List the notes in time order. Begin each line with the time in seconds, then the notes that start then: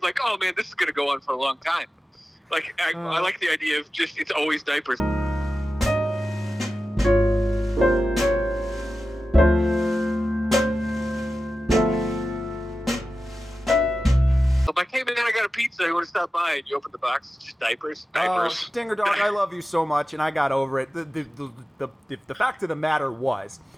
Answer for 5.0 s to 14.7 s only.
Already playing: C#2 F3 G#3 A#3 D#4 A#4 D#5
5.81 G#2, brush sweep, snare, hi-hat pedal
5.86 D#5
6.60 snare
6.97 G#1, brush sweep, snare
7.04 F4 C#5
7.77 C3 A#3 F4
7.81 C5
8.16 brush sweep, snare, hi-hat pedal
8.20 C#5
9.33 D2 F3 A3 C4 E5, brush sweep
9.38 F4 C5
10.51 C5, brush sweep, snare, hi-hat pedal
11.69 G1 F3 A3 B3 A4, brush sweep, snare
11.73 F4 E5
12.87 brush sweep, snare, hi-hat pedal
13.67 B4 E5, snare
14.05 C2, brush sweep, snare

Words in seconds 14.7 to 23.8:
I'm like, "Hey man, I got a pizza. You want to stop by?" And you open the box, it's just diapers. Diapers. Oh, Dinger Dog, I love you so much, and I got over it. The the, the, the, the, the fact of the matter was,